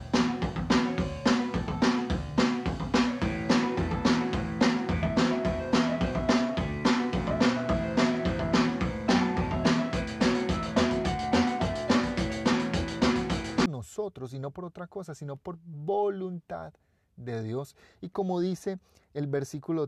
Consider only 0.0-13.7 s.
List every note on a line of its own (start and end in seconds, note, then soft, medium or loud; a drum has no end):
0.00 0.40 A2 medium
0.00 muted upright bass stroke medium
0.13 0.26 A1 medium
0.13 0.27 E3 medium
0.13 0.28 A3 medium
0.13 0.28 C#4 loud
0.13 0.27 F#4 medium
0.13 snare loud
0.13 open hi-hat soft
0.28 0.43 C#4 soft
0.28 0.42 F#4 medium
0.28 muted upright bass stroke medium
0.42 0.54 B1 medium
0.42 0.95 E2 medium
0.42 kick loud
0.42 open hi-hat medium
0.56 muted upright bass stroke medium
0.56 kick medium
0.70 0.82 C#2 medium
0.70 0.84 E3 medium
0.70 0.84 A3 medium
0.70 0.84 C#4 medium
0.70 0.84 F#4 loud
0.70 0.84 B4 loud
0.70 snare loud
0.70 open hi-hat soft
0.84 0.99 C#4 medium
0.84 0.98 F#4 medium
0.84 1.39 C#5 loud
0.84 muted upright bass stroke medium
0.98 1.27 D2 medium
0.98 1.25 D3 medium
0.98 kick loud
0.98 open hi-hat medium
1.26 1.39 D3 medium
1.26 1.40 A3 medium
1.26 1.40 B3 medium
1.26 1.38 F#4 loud
1.26 snare loud
1.26 open hi-hat medium
1.39 1.54 B3 soft
1.39 1.53 F#4 medium
1.39 1.54 B4 loud
1.39 muted upright bass stroke medium
1.54 1.84 A1 medium
1.54 2.07 A2 medium
1.54 1.67 A4 loud
1.54 kick loud
1.54 open hi-hat soft
1.68 1.95 A4 loud
1.68 kick medium
1.82 1.95 D3 medium
1.82 1.96 A3 medium
1.82 1.96 B3 loud
1.82 1.96 F#4 loud
1.82 snare loud
1.82 open hi-hat medium
1.96 2.11 B3 medium
1.96 2.10 F#4 medium
1.96 muted upright bass stroke medium
2.10 2.39 D2 medium
2.10 2.36 D3 medium
2.10 kick loud
2.10 open hi-hat medium
2.37 2.51 D3 medium
2.37 2.51 A3 loud
2.37 2.52 B3 medium
2.37 2.50 F#4 loud
2.37 snare loud
2.37 open hi-hat soft
2.52 2.66 B3 soft
2.52 2.65 F#4 medium
2.52 muted upright bass stroke medium
2.66 2.78 C#2 medium
2.66 2.92 C#3 medium
2.66 kick loud
2.66 open hi-hat soft
2.80 muted upright bass stroke medium
2.80 kick medium
2.94 3.06 B1 medium
2.94 3.20 B2 medium
2.94 3.07 B4 loud
2.94 snare loud
2.94 open hi-hat medium
3.07 3.62 C#5 loud
3.07 muted upright bass stroke medium
3.21 3.51 A1 loud
3.21 3.47 A2 medium
3.21 3.75 A2 loud
3.21 3.47 E3 loud
3.21 kick loud
3.21 open hi-hat medium
3.49 3.75 A2 medium
3.49 3.63 E3 loud
3.49 3.75 F#3 loud
3.49 3.63 A3 medium
3.49 3.63 C#4 medium
3.49 3.62 F#4 medium
3.49 snare loud
3.49 open hi-hat medium
3.63 3.78 C#4 medium
3.63 3.77 F#4 medium
3.63 3.77 B4 loud
3.63 muted upright bass stroke medium
3.77 4.07 E2 medium
3.77 4.31 E2 medium
3.77 4.03 A2 medium
3.77 4.03 E3 loud
3.77 3.90 A4 medium
3.77 kick loud
3.77 open hi-hat soft
3.91 4.18 A4 medium
3.91 kick medium
4.05 4.30 A2 medium
4.05 4.19 E3 medium
4.05 4.31 F#3 loud
4.05 4.19 A3 medium
4.05 4.19 C#4 medium
4.05 4.18 F#4 loud
4.05 snare loud
4.05 open hi-hat medium
4.19 4.34 C#4 medium
4.19 4.33 F#4 medium
4.19 muted upright bass stroke medium
4.33 4.63 A1 medium
4.33 4.58 A2 medium
4.33 4.86 A2 loud
4.33 4.58 E3 loud
4.33 kick loud
4.33 open hi-hat medium
4.60 4.86 A2 medium
4.60 4.74 E3 medium
4.60 4.87 F#3 loud
4.60 4.75 A3 loud
4.60 4.75 C#4 loud
4.60 4.74 F#4 medium
4.60 snare loud
4.60 open hi-hat soft
4.75 4.90 C#4 medium
4.75 4.88 F#4 medium
4.75 muted upright bass stroke medium
4.89 5.18 E2 medium
4.89 5.42 E2 medium
4.89 5.14 A2 medium
4.89 5.14 E3 loud
4.89 kick loud
4.89 open hi-hat soft
5.03 5.16 E5 loud
5.03 kick medium
5.16 5.42 A2 medium
5.16 5.30 E3 medium
5.16 5.42 F#3 loud
5.16 5.31 A3 medium
5.16 5.31 C#4 medium
5.16 5.29 F#4 medium
5.16 5.31 C5 loud
5.16 snare loud
5.16 open hi-hat medium
5.31 5.45 C#4 medium
5.31 5.44 F#4 medium
5.31 5.44 E5 loud
5.31 muted upright bass stroke medium
5.44 5.74 E1 medium
5.44 5.70 E2 medium
5.44 5.98 E2 loud
5.44 5.70 B2 medium
5.44 5.59 E5 loud
5.44 kick loud
5.44 open hi-hat medium
5.59 5.73 C5 medium
5.72 5.98 E2 medium
5.72 5.98 C#3 medium
5.72 5.99 E3 medium
5.72 6.00 G#3 medium
5.72 6.00 C#4 loud
5.72 6.00 E4 loud
5.72 5.87 E5 loud
5.72 snare loud
5.72 open hi-hat medium
5.87 6.01 E5 loud
5.87 muted upright bass stroke medium
6.01 6.30 B1 medium
6.01 6.26 E2 medium
6.01 6.28 B2 loud
6.01 6.26 B2 medium
6.01 6.15 C5 loud
6.01 kick loud
6.01 open hi-hat medium
6.15 6.27 E5 medium
6.15 kick medium
6.28 6.54 E2 medium
6.28 6.55 C#3 medium
6.28 6.55 C#3 loud
6.28 6.56 E5 loud
6.28 snare loud
6.28 open hi-hat medium
6.43 muted upright bass stroke medium
6.57 6.86 D2 medium
6.57 6.82 D3 medium
6.57 6.83 D3 medium
6.57 6.82 A3 medium
6.57 kick loud
6.57 open hi-hat medium
6.84 6.98 D3 medium
6.84 7.10 D3 medium
6.84 6.99 A3 loud
6.84 7.11 B3 medium
6.84 6.99 B3 loud
6.84 6.97 F#4 medium
6.84 snare loud
6.84 open hi-hat medium
6.98 7.13 B3 soft
6.98 7.12 F#4 medium
6.98 muted upright bass stroke medium
7.13 7.43 A1 medium
7.13 7.39 C#3 loud
7.13 7.38 D3 medium
7.13 7.38 A3 medium
7.13 kick loud
7.13 open hi-hat soft
7.27 7.41 E5 loud
7.27 kick medium
7.40 7.68 B2 medium
7.40 7.66 D3 medium
7.40 7.67 B3 loud
7.40 7.55 C5 medium
7.40 snare loud
7.40 open hi-hat soft
7.54 7.69 E5 medium
7.54 muted upright bass stroke medium
7.69 7.98 A1 medium
7.69 8.22 A2 medium
7.69 7.94 A2 medium
7.69 7.94 E3 medium
7.69 7.83 E5 loud
7.69 kick loud
7.69 open hi-hat medium
7.84 7.97 C5 loud
7.97 8.22 A2 medium
7.97 8.24 E3 medium
7.97 8.23 F#3 medium
7.97 8.24 A3 medium
7.97 8.24 C#4 loud
7.97 8.25 F#4 loud
7.97 8.11 E5 loud
7.97 snare loud
7.97 open hi-hat medium
8.11 8.25 E5 loud
8.11 muted upright bass stroke medium
8.25 8.35 E1 medium
8.25 8.78 E2 medium
8.25 8.50 A2 medium
8.25 8.50 E3 loud
8.25 8.38 C5 loud
8.25 kick loud
8.25 open hi-hat medium
8.39 8.53 E5 loud
8.39 muted upright bass stroke medium
8.39 kick medium
8.53 8.65 A1 medium
8.53 8.78 A2 medium
8.53 8.66 E3 medium
8.53 8.78 F#3 loud
8.53 8.67 A3 medium
8.53 8.67 C#4 medium
8.53 8.65 F#4 medium
8.53 8.80 C#5 loud
8.53 snare loud
8.53 open hi-hat medium
8.67 8.81 C#4 medium
8.67 8.80 F#4 medium
8.67 muted upright bass stroke medium
8.80 8.93 G#1 medium
8.80 9.07 G#2 medium
8.80 9.06 A2 medium
8.80 9.06 E3 loud
8.80 kick loud
8.80 open hi-hat medium
8.95 muted upright bass stroke medium
9.08 9.21 F#1 medium
9.08 9.35 F#2 medium
9.08 9.34 A2 medium
9.08 9.34 F#3 loud
9.08 9.21 F#5 loud
9.08 9.22 A5 loud
9.08 snare loud
9.08 open hi-hat medium
9.22 9.36 F#5 medium
9.22 9.35 A5 loud
9.22 muted upright bass stroke medium
9.36 9.66 E1 loud
9.36 9.90 E2 medium
9.36 9.62 E2 medium
9.36 9.62 B2 loud
9.36 9.49 C#5 medium
9.36 9.50 A5 loud
9.36 kick loud
9.36 open hi-hat soft
9.50 9.63 C#5 medium
9.50 9.63 E5 medium
9.50 kick medium
9.64 9.90 C#3 loud
9.64 9.78 E3 medium
9.64 9.78 G#3 loud
9.64 9.79 C#4 medium
9.64 9.77 E4 medium
9.64 9.77 C#5 medium
9.64 9.78 E5 medium
9.64 snare loud
9.64 open hi-hat medium
9.78 9.93 C#4 medium
9.78 9.92 E4 medium
9.78 9.93 E5 loud
9.78 muted upright bass stroke medium
9.93 10.06 A1 medium
9.93 10.18 A2 medium
9.93 10.47 A2 medium
9.93 10.18 E3 medium
9.93 10.22 B4 medium
9.93 kick loud
9.93 closed hi-hat medium
10.06 muted upright bass stroke medium
10.06 closed hi-hat medium
10.20 10.34 B1 loud
10.20 10.46 A2 medium
10.20 10.34 E3 medium
10.20 10.47 F#3 loud
10.20 10.35 A3 loud
10.20 10.35 C#4 medium
10.20 10.33 F#4 loud
10.20 10.34 C#5 loud
10.20 snare loud
10.20 closed hi-hat medium
10.35 10.49 C#4 soft
10.35 10.48 F#4 medium
10.35 10.50 C#5 loud
10.35 muted upright bass stroke medium
10.35 closed hi-hat medium
10.49 10.62 C#2 medium
10.49 11.02 E2 medium
10.49 10.74 A2 medium
10.49 10.74 E3 medium
10.49 10.63 E5 loud
10.49 kick loud
10.49 closed hi-hat medium
10.62 10.77 C#5 medium
10.62 muted upright bass stroke medium
10.62 closed hi-hat medium
10.76 10.90 E2 medium
10.76 11.02 A2 medium
10.76 10.90 E3 medium
10.76 11.03 F#3 medium
10.76 10.91 A3 medium
10.76 10.91 C#4 medium
10.76 10.89 F#4 medium
10.76 11.03 E5 loud
10.76 snare loud
10.76 closed hi-hat medium
10.90 11.05 C#4 medium
10.90 11.04 F#4 medium
10.90 muted upright bass stroke medium
10.90 kick medium
10.90 closed hi-hat medium
11.04 11.18 D2 medium
11.04 11.30 D3 medium
11.04 11.31 D3 loud
11.04 11.31 A3 medium
11.04 11.31 F#5 loud
11.04 kick loud
11.04 closed hi-hat medium
11.19 muted upright bass stroke medium
11.19 closed hi-hat medium
11.32 11.47 F2 medium
11.32 11.46 D3 medium
11.32 11.59 D3 medium
11.32 11.47 A3 medium
11.32 11.47 B3 medium
11.32 11.59 B3 medium
11.32 11.46 F#4 loud
11.32 11.45 F#5 loud
11.32 snare loud
11.32 closed hi-hat medium
11.47 11.61 B3 soft
11.47 11.61 F#4 medium
11.47 11.60 F#5 loud
11.47 muted upright bass stroke medium
11.47 closed hi-hat medium
11.60 11.75 F#2 medium
11.60 12.14 A2 medium
11.60 11.87 D3 medium
11.60 11.87 A3 medium
11.60 11.88 E5 loud
11.60 kick loud
11.60 closed hi-hat medium
11.75 muted upright bass stroke medium
11.75 closed hi-hat medium
11.88 12.03 G#2 medium
11.88 12.02 D3 medium
11.88 12.15 D3 medium
11.88 12.03 A3 medium
11.88 12.03 B3 loud
11.88 12.15 B3 medium
11.88 12.02 F#4 medium
11.88 12.17 D5 loud
11.88 snare loud
11.88 closed hi-hat medium
12.03 12.17 B3 soft
12.03 12.17 F#4 medium
12.03 muted upright bass stroke medium
12.03 kick medium
12.03 closed hi-hat medium
12.17 12.31 A2 medium
12.17 12.71 A2 medium
12.17 12.43 A2 medium
12.17 12.43 E3 loud
12.17 12.29 C#5 medium
12.17 kick loud
12.17 closed hi-hat medium
12.30 12.44 C#5 medium
12.30 muted upright bass stroke medium
12.30 closed hi-hat medium
12.45 12.59 F#2 loud
12.45 12.71 A2 medium
12.45 12.72 E3 medium
12.45 12.71 F#3 loud
12.45 12.72 A3 loud
12.45 12.72 C#4 loud
12.45 12.73 F#4 loud
12.45 12.98 C#5 medium
12.45 snare loud
12.45 closed hi-hat medium
12.59 muted upright bass stroke soft
12.59 closed hi-hat medium
12.73 12.86 E2 medium
12.73 13.27 E2 medium
12.73 12.99 A2 medium
12.73 12.99 E3 medium
12.73 kick loud
12.73 closed hi-hat medium
12.87 muted upright bass stroke medium
12.87 closed hi-hat medium
13.01 13.15 D2 loud
13.01 13.27 A2 medium
13.01 13.15 E3 medium
13.01 13.27 F#3 medium
13.01 13.16 A3 medium
13.01 13.16 C#4 medium
13.01 13.15 F#4 medium
13.01 snare loud
13.01 closed hi-hat medium
13.16 13.30 C#4 medium
13.16 13.29 F#4 medium
13.16 muted upright bass stroke medium
13.16 kick medium
13.16 closed hi-hat medium
13.29 13.55 A2 medium
13.29 13.66 A2 medium
13.29 13.55 E3 medium
13.29 kick loud
13.29 closed hi-hat loud
13.44 closed hi-hat medium
13.57 13.66 B1 medium
13.57 13.66 A2 medium
13.57 13.66 E3 medium
13.57 13.66 F#3 medium
13.57 13.66 A3 medium
13.57 13.66 C#4 loud
13.57 13.66 F#4 loud
13.57 snare loud
13.57 closed hi-hat medium